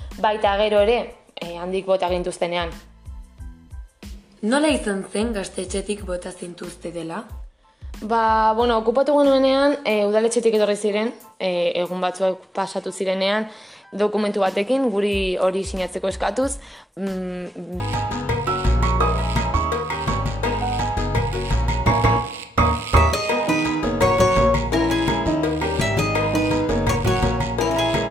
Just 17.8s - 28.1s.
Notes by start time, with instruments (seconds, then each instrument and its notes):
Already playing: upright bass G#1, steel-string acoustic guitar D#3 G#3 B3 D#4 G#4
17.93 steel-string acoustic guitar G#3 B3 D#4 G#4, grand piano G#5, cowbell, high conga, low agogo, short guiro
18.11 upright bass F#1, steel-string acoustic guitar G#3 B3 D#4 G#4, cowbell, high conga, short guiro
18.29 muted steel-string acoustic guitar stroke, cowbell, high conga, low conga, low agogo, long guiro, claves
18.47 steel-string acoustic guitar F#3 A#3 C#4 F#4, grand piano E6, high conga, low agogo
18.64 upright bass A#1, steel-string acoustic guitar F#3 A#3 C#4 F#4, cowbell, high conga, low agogo, short guiro
18.82 grand piano C#6, high conga, low agogo, short guiro, claves
19.00 steel-string acoustic guitar E3 G#3 C#4 E4, grand piano D#6, cowbell, high conga, long guiro
19.18 high conga, low agogo
19.36 steel-string acoustic guitar E3 G#3 C#4 E4, cowbell, high conga, low agogo, short guiro, claves
19.54 upright bass D#2, steel-string acoustic guitar G#3 C#4 E4, grand piano C#6, high conga, short guiro
19.72 muted steel-string acoustic guitar stroke, cowbell, high conga, low agogo, long guiro
19.90 steel-string acoustic guitar G3 C#4 G4, high conga, low agogo, claves
20.07 upright bass G#1, steel-string acoustic guitar D#3 G3 C#4 G4, grand piano C#6, cowbell, high conga, low timbale, short guiro
20.26 high conga, low agogo, short guiro
20.43 steel-string acoustic guitar D#3 G#3 B3 D#4 G#4, cowbell, high conga, low agogo, long guiro, claves
20.61 grand piano F#5, high conga
20.79 steel-string acoustic guitar G#3 B3 D#4 G#4, grand piano G#5, cowbell, high conga, low agogo, short guiro
20.97 upright bass F#1, steel-string acoustic guitar G#3 B3 D#4 G#4, cowbell, high conga, short guiro
21.15 muted steel-string acoustic guitar stroke, cowbell, high conga, low conga, low agogo, long guiro, claves
21.33 steel-string acoustic guitar F#3 A#3 C#4 F#4, high conga, low agogo
21.51 upright bass A#1, steel-string acoustic guitar F#3 A#3 C#4 F#4, cowbell, high conga, low agogo, short guiro
21.68 high conga, low agogo, short guiro, claves
21.86 upright bass A#1, steel-string acoustic guitar A#3 C#4 E4, grand piano G#5 A#5 C#6, cowbell, low conga, high timbale, long guiro, claves
22.04 upright bass A#1, steel-string acoustic guitar A#3 C#4 E4, grand piano G#5 A#5 C#6, cowbell, low conga, high timbale, long guiro, claves
22.58 upright bass D#2, steel-string acoustic guitar A#3 C#4 D#4, grand piano A#5 C#6 D#6, cowbell, low conga, high timbale, long guiro, claves
22.93 upright bass D#2, steel-string acoustic guitar A#3 C#4 D#4, nylon-string guitar G4, cuban tres E5, grand piano A#5 C#6 D#6, cowbell, low conga, high timbale, long guiro, claves
23.12 nylon-string guitar G#4, cuban tres D#5
23.29 steel-string acoustic guitar D#3 G#3 B3 D#4 G#4, cowbell, high conga, low agogo, long guiro, claves
23.47 grand piano D#3 D#4 D#5, nylon-string guitar D#4, cuban tres B4, high conga
23.64 steel-string acoustic guitar G#3 B3 D#4 G#4, cowbell, high conga, low agogo, short guiro
23.83 upright bass F#1, steel-string acoustic guitar G#3 B3 D#4 G#4, grand piano A#3 A#4 C#5, cowbell, high conga, short guiro
24.00 nylon-string guitar F#4, cuban tres C#5, muted steel-string acoustic guitar stroke, cowbell, high conga, low conga, low agogo, long guiro, claves
24.18 grand piano F#3 F#4 F#5, steel-string acoustic guitar F#3 A#3 C#4 F#4, nylon-string guitar F#4, cuban tres C#5, high conga, low conga, low agogo
24.36 upright bass A#1, steel-string acoustic guitar F#3 A#3 C#4 F#4, grand piano A#3 A#4 C#5, cowbell, high conga, low timbale, low agogo, short guiro
24.54 high conga, low agogo, short guiro, claves
24.72 steel-string acoustic guitar E3 G#3 C#4 E4, grand piano E3 E4 E5, nylon-string guitar C#4, cuban tres A#4, cowbell, high conga, long guiro
24.90 nylon-string guitar C#4, cuban tres G#4, high conga, low agogo
25.07 steel-string acoustic guitar E3 G#3 C#4 E4, grand piano G#3 G#4 A#4, cowbell, high conga, low agogo, short guiro, claves
25.25 upright bass D#2, grand piano D#3 D#4 D#5, steel-string acoustic guitar G#3 C#4 E4, high conga, short guiro
25.43 muted steel-string acoustic guitar stroke, cowbell, high conga, low agogo, long guiro
25.61 grand piano G3 G4 A#4, steel-string acoustic guitar G3 C#4 G4, high conga, low agogo, claves
25.79 upright bass G#1, steel-string acoustic guitar D#3 G3 C#4 G4, nylon-string guitar G4, cuban tres E5, cowbell, high conga, short guiro
25.97 grand piano D#3 D#4 D#5, nylon-string guitar G#4, cuban tres D#5, high conga, low agogo, short guiro
26.15 steel-string acoustic guitar D#3 G#3 B3 D#4 G#4, cowbell, high conga, low agogo, long guiro, claves
26.32 grand piano D#3 D#4 D#5, nylon-string guitar D#4, cuban tres B4, high conga
26.50 steel-string acoustic guitar G#3 B3 D#4 G#4, cowbell, high conga, low agogo, short guiro
26.68 upright bass F#1, steel-string acoustic guitar G#3 B3 D#4 G#4, grand piano A#3 A#4 C#5, cowbell, high conga, short guiro
26.86 nylon-string guitar F#4, cuban tres C#5, muted steel-string acoustic guitar stroke, cowbell, high conga, low conga, low agogo, long guiro, claves
27.04 grand piano F#3 F#4 F#5, steel-string acoustic guitar F#3 A#3 C#4 F#4, nylon-string guitar F#4, cuban tres C#5, high conga, low conga, low agogo
27.22 upright bass A#1, steel-string acoustic guitar F#3 A#3 C#4 F#4, grand piano A#3 A#4 C#5, cowbell, high conga, low agogo, short guiro
27.40 high conga, low agogo, short guiro, claves
27.58 steel-string acoustic guitar E3 G#3 C#4 E4, grand piano E3 E4 E5, nylon-string guitar C#4, cuban tres A#4, cowbell, high conga, long guiro
27.69 nylon-string guitar C#4, cuban tres A#4
27.76 nylon-string guitar C#4, cuban tres G#4, high conga, low agogo
27.94 steel-string acoustic guitar E3 G#3 C#4 E4, grand piano G#3 G#4 A#4, cowbell, high conga, low agogo, short guiro, claves